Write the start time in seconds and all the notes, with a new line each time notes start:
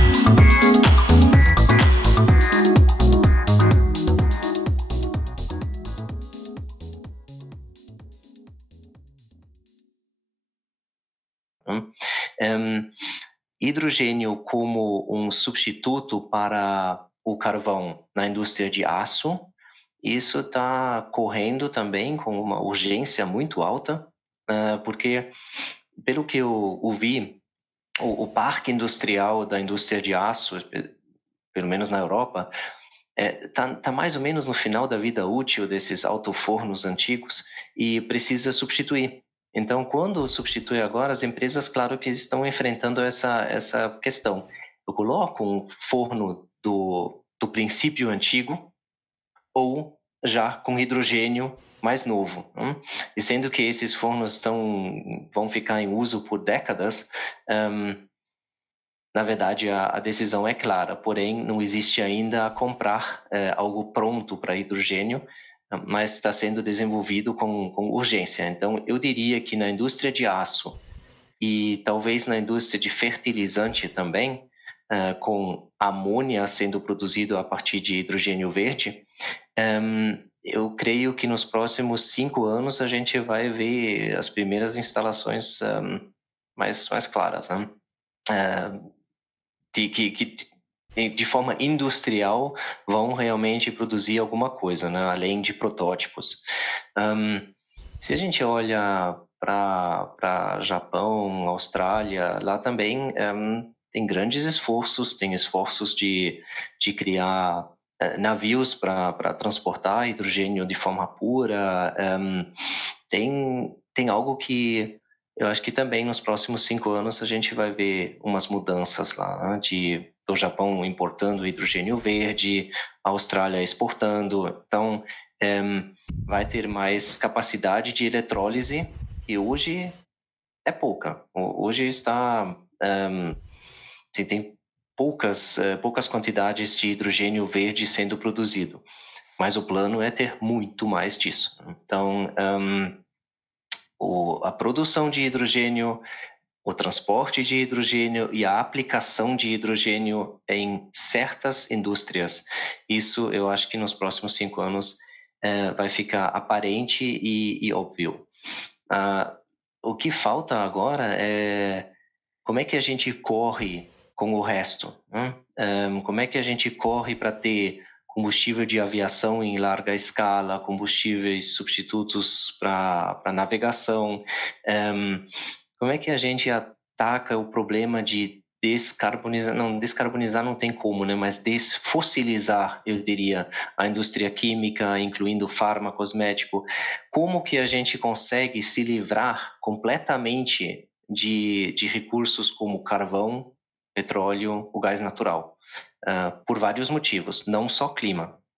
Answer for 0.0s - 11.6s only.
Already playing: A3 B3 C#4 F#4
0.03 E2
0.13 muted clean electric guitar stroke, open hi-hat, cabasa
0.26 A2, closed hi-hat, cabasa, high woodblock
0.37 A2 A3 B3 C#4 G#4 C#5, kick, closed hi-hat, cabasa
0.50 open hi-hat
0.61 A3 B3 C#4 G#4, open hi-hat, cabasa
0.74 A3 B3 C#4 G#4, closed hi-hat, cabasa
0.85 kick, clap, closed hi-hat, cabasa
0.97 muted clean electric guitar stroke, closed hi-hat, high woodblock
1.09 E2 A3 B3 C#4 G#4, muted clean electric guitar stroke, open hi-hat, cabasa
1.21 A3 B3 C#4 G#4, closed hi-hat, cabasa
1.32 C#3 C#4 G#4 B4, kick, closed hi-hat, cabasa
1.45 E2, closed hi-hat
1.57 A1, open hi-hat, cabasa, high woodblock
1.68 A2 A3 B3 C#4 F#4 G#4 B4, closed hi-hat, cabasa
1.80 kick, clap, closed hi-hat
1.93 closed hi-hat
2.04 A1, muted clean electric guitar stroke, open hi-hat, cabasa
2.17 A2, closed hi-hat, cabasa, high woodblock
2.28 E2 G#3 D#4 E4 F#4 G#4, kick, closed hi-hat
2.41 open hi-hat
2.52 G#3 D#4 E4 F#4, open hi-hat
2.64 G#3 D#4 E4 F#4, closed hi-hat
2.76 kick, closed hi-hat
2.88 muted clean electric guitar stroke, closed hi-hat
2.99 B1 G#3 D#4 E4 F#4, muted clean electric guitar stroke, open hi-hat
3.12 G#3 D#4 E4 F#4, closed hi-hat
3.23 E1 D#4 F#4 G#4, kick, closed hi-hat
3.47 G#2, open hi-hat
3.59 E3 G#3 D#4 F#4 G#4, closed hi-hat
3.71 kick, closed hi-hat
3.84 B1
3.94 muted clean electric guitar stroke, open hi-hat
4.07 E2, closed hi-hat
4.18 E2 G#3 D#4 E4 F#4 G#4, kick, closed hi-hat
4.31 open hi-hat
4.42 G#3 D#4 E4 F#4, open hi-hat
4.55 G#3 D#4 E4 F#4, closed hi-hat
4.66 kick, closed hi-hat
4.78 muted clean electric guitar stroke, closed hi-hat
4.90 B1 G#3 D#4 E4 F#4, muted clean electric guitar stroke, open hi-hat
5.03 G#3 D#4 E4 F#4, closed hi-hat
5.13 G#2 D#4 F#4 G#4, kick, closed hi-hat
5.26 B1, closed hi-hat
5.38 E1, open hi-hat
5.50 E2 E3 G#3 D#4 F#4 G#4, closed hi-hat
5.61 E5, kick, closed hi-hat
5.74 closed hi-hat
5.85 A1 C#4 G#4 B4 G#5, open hi-hat
5.98 A2, closed hi-hat
6.09 A2 A3 B3 C#4 G#4, kick, closed hi-hat
6.22 open hi-hat
6.33 A3 B3 C#4 G#4, open hi-hat
6.45 A3 B3 C#4 G#4, closed hi-hat
6.57 kick, closed hi-hat
6.69 muted clean electric guitar stroke, closed hi-hat
6.80 E2 A3 B3 C#4 G#4, muted clean electric guitar stroke, open hi-hat
6.93 A3 B3 C#4 G#4, closed hi-hat
7.04 A1 C#4 G#4 B4, kick, closed hi-hat
7.28 C#3, open hi-hat
7.40 A3 B3 C#4 F#4 G#4 B4, closed hi-hat
7.52 kick, closed hi-hat
7.64 E2
7.75 muted clean electric guitar stroke, open hi-hat
7.88 A2, closed hi-hat
7.99 A2 A3 B3 C#4 G#4 B4, kick, closed hi-hat
8.12 open hi-hat
8.23 A3 B3 C#4 G#4, open hi-hat
8.36 A3 B3 C#4 G#4, closed hi-hat
8.47 kick, closed hi-hat
8.59 muted clean electric guitar stroke, closed hi-hat
8.70 E2 A3 B3 C#4 G#4, muted clean electric guitar stroke, open hi-hat
8.83 A3 B3 C#4 G#4, closed hi-hat
8.95 C#3 B4, kick, closed hi-hat
9.07 closed hi-hat
9.18 A2, open hi-hat
9.31 E2 A3 B3 C#4 F#4 G#4 B4, closed hi-hat
9.42 kick, closed hi-hat
9.55 closed hi-hat
9.66 muted clean electric guitar stroke, open hi-hat
9.79 closed hi-hat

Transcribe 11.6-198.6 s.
Né? Um, hidrogênio como um substituto para o carvão na indústria de aço. Isso está correndo também com uma urgência muito alta, uh, porque, pelo que eu ouvi, o, o, parque industrial da indústria de aço, pelo menos na Europa, está é, tá, tá mais ou menos no final da vida útil desses autofornos antigos e precisa substituir. Então, quando substitui agora, as empresas, claro que estão enfrentando essa, essa questão. Eu coloco um forno do, do princípio antigo ou já com hidrogênio mais novo. Né? E sendo que esses fornos vão ficar em uso por décadas, um, na verdade a, a, decisão é clara, porém não existe ainda a comprar é, algo pronto para hidrogênio, mas está sendo desenvolvido com, com urgência. Então eu diria que na indústria de aço e talvez na indústria de fertilizante também, uh, com amônia sendo produzido a partir de hidrogênio verde, um, eu creio que nos próximos cinco anos a gente vai ver as primeiras instalações um, mais, mais claras, né? Uh, de, que, que de forma industrial vão realmente produzir alguma coisa, né? além de protótipos. Um, se a gente olha para Japão, Austrália, lá também um, ehm, tem grandes esforços, tem esforços de, de criar uh, navios para transportar hidrogênio de forma pura. Ehm, tem, tem algo que eu acho que também nos próximos cinco anos a gente vai ver umas mudanças lá, né, de o Japão importando hidrogênio verde, a Austrália exportando. Então, um, vai ter mais capacidade de eletrólise e hoje é pouca. Hoje está um, tem poucas uh, poucas quantidades de hidrogênio verde sendo produzido, mas o plano é ter muito mais disso. Então um, o, a produção de hidrogênio o transporte de hidrogênio e a aplicação de hidrogênio em certas indústrias. Isso eu acho que nos próximos cinco anos é, vai ficar aparente e, e óbvio. Ah, o que falta agora é como é que a gente corre com o resto? Né? Um, como é que a gente corre para ter combustível de aviação em larga escala, combustíveis substitutos para navegação? Um, como é que a gente ataca o problema de descarbonizar, não, descarbonizar não tem como, né, mas desfossilizar, eu diria, a indústria química, incluindo farma, cosmético, como que a gente consegue se livrar completamente de, de recursos como carvão, petróleo, o gás natural, uh, por vários motivos, não só clima.